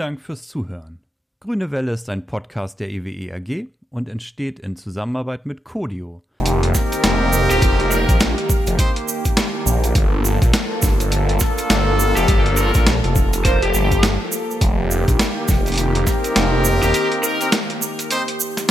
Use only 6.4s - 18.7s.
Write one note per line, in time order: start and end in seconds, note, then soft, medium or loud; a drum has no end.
6.40 6.73 F1 loud
6.40 9.91 D#3 medium
6.40 14.57 A#3 medium
6.40 9.91 G4 medium
6.46 closed hi-hat medium
6.46 shaker soft
6.63 closed hi-hat medium
6.74 8.05 C4 medium
6.74 8.05 D#4 medium
6.74 8.05 G4 medium
6.74 8.05 A#4 loud
6.74 kick medium
6.74 snare soft
6.74 shaker medium
6.92 closed hi-hat soft
6.92 shaker medium
7.04 7.48 F1 loud
7.04 snare loud
7.04 closed hi-hat medium
7.04 shaker soft
7.33 shaker medium
7.50 7.60 D#1 loud
7.50 7.74 G4 medium
7.50 closed hi-hat soft
7.50 shaker medium
7.62 8.06 F1 loud
7.62 kick loud
7.62 closed hi-hat medium
7.62 shaker soft
7.80 closed hi-hat soft
7.91 8.17 A#4 medium
7.91 shaker loud
8.09 8.35 A#1 loud
8.09 8.16 C4 medium
8.09 8.16 D#4 medium
8.09 8.16 G4 medium
8.09 8.16 A#4 medium
8.09 kick loud
8.09 closed hi-hat soft
8.09 shaker medium
8.20 snare loud
8.20 closed hi-hat medium
8.20 shaker soft
8.38 closed hi-hat soft
8.50 kick loud
8.50 shaker loud
8.67 8.77 F1 loud
8.67 closed hi-hat medium
8.67 shaker medium
8.78 8.90 C4 medium
8.78 8.90 D#4 medium
8.78 8.90 G4 medium
8.78 8.90 C5 loud
8.78 kick loud
8.78 closed hi-hat medium
8.78 shaker soft
8.96 closed hi-hat medium
9.08 shaker medium
9.25 kick medium
9.25 closed hi-hat soft
9.25 shaker medium
9.37 snare loud
9.37 closed hi-hat medium
9.37 shaker soft
9.66 9.93 A#1 loud
9.66 shaker medium
9.84 closed hi-hat soft
9.84 shaker medium
9.95 10.39 G1 medium
9.95 14.57 F3 medium
9.95 14.57 A4 medium
9.95 kick loud
9.95 closed hi-hat medium
9.95 shaker soft
10.25 shaker medium
10.42 10.52 A#1 medium
10.42 kick loud
10.42 closed hi-hat soft
10.42 shaker medium
10.54 snare loud
10.54 closed hi-hat medium
10.54 shaker soft
10.82 11.39 G1 loud
10.82 kick loud
10.82 snare soft
10.82 shaker loud
11.00 closed hi-hat medium
11.00 shaker medium
11.12 closed hi-hat medium
11.12 shaker soft
11.29 closed hi-hat soft
11.40 12.71 A#3 medium
11.40 12.71 D4 medium
11.40 12.71 F4 medium
11.40 12.71 A4 loud
11.40 kick medium
11.40 snare soft
11.40 shaker medium
11.58 closed hi-hat soft
11.58 shaker medium
11.70 12.14 G1 loud
11.70 snare loud
11.70 closed hi-hat medium
11.70 shaker soft
11.99 shaker medium
12.17 12.26 F1 loud
12.17 12.40 G4 medium
12.17 closed hi-hat soft
12.17 shaker medium
12.28 12.72 G1 loud
12.28 kick loud
12.28 closed hi-hat medium
12.28 shaker soft
12.46 closed hi-hat soft
12.57 12.83 A#4 medium
12.57 shaker medium
12.74 13.01 A#1 loud
12.74 12.82 A#3 medium
12.74 12.82 D4 medium
12.74 12.82 F4 medium
12.74 12.82 A4 medium
12.74 kick loud
12.74 closed hi-hat soft
12.74 shaker medium
12.87 snare loud
12.87 closed hi-hat medium
12.87 shaker soft
13.04 13.59 F1 loud
13.04 closed hi-hat soft
13.16 kick loud
13.16 shaker medium
13.33 closed hi-hat medium
13.33 shaker medium
13.45 13.56 A#3 medium
13.45 13.56 D4 medium
13.45 13.56 F4 medium
13.45 13.56 A#4 loud
13.45 13.59 C5 medium
13.45 kick loud
13.45 closed hi-hat medium
13.45 shaker soft
13.62 13.72 F1 loud
13.62 14.03 G4 medium
13.62 closed hi-hat soft
13.74 14.18 G1 loud
13.74 shaker medium
13.92 kick medium
13.92 closed hi-hat soft
13.92 shaker medium
14.03 snare loud
14.03 closed hi-hat medium
14.03 shaker soft
14.32 shaker medium
14.51 shaker soft
14.61 15.05 F1 medium
14.61 18.71 D#3 medium
14.61 18.71 A#3 medium
14.61 18.71 G4 medium
14.61 kick loud
14.61 closed hi-hat medium
14.61 shaker soft
14.91 shaker medium
15.08 15.18 A#1 loud
15.08 kick loud
15.08 closed hi-hat soft
15.08 shaker medium
15.19 snare loud
15.19 closed hi-hat medium
15.19 shaker soft
15.48 16.05 F1 medium
15.48 kick loud
15.48 snare soft
15.48 shaker medium
15.66 closed hi-hat soft
15.66 shaker soft
15.68 closed hi-hat soft
15.72 closed hi-hat soft
15.74 closed hi-hat soft
15.76 closed hi-hat soft
15.78 closed hi-hat medium
15.78 shaker soft
15.95 closed hi-hat medium
16.07 17.37 C4 medium
16.07 17.37 D#4 medium
16.07 17.37 G4 medium
16.07 17.37 A#4 loud
16.07 kick medium
16.07 snare medium
16.07 shaker medium
16.24 closed hi-hat soft
16.24 shaker soft
16.36 16.80 F1 loud
16.36 snare loud
16.36 closed hi-hat medium
16.36 shaker soft
16.64 shaker medium
16.83 16.92 D#1 loud
16.83 17.06 G4 medium
16.83 closed hi-hat soft
16.83 shaker soft
16.94 closed hi-hat medium
16.94 shaker soft
17.12 closed hi-hat soft
17.23 17.49 A#4 medium
17.23 shaker loud
17.41 17.48 C4 medium
17.41 17.48 D#4 medium
17.41 17.48 G4 medium
17.41 17.48 A#4 medium
17.41 closed hi-hat soft
17.41 shaker soft
17.52 snare loud
17.52 closed hi-hat medium
17.52 shaker soft
17.70 closed hi-hat soft
17.82 shaker loud
17.99 closed hi-hat medium
17.99 shaker medium
18.11 18.22 C4 medium
18.11 18.22 D#4 medium
18.11 18.22 G4 medium
18.11 18.22 C5 loud
18.11 closed hi-hat medium
18.11 shaker soft
18.28 closed hi-hat medium
18.40 shaker loud
18.57 snare soft
18.57 closed hi-hat soft
18.57 shaker medium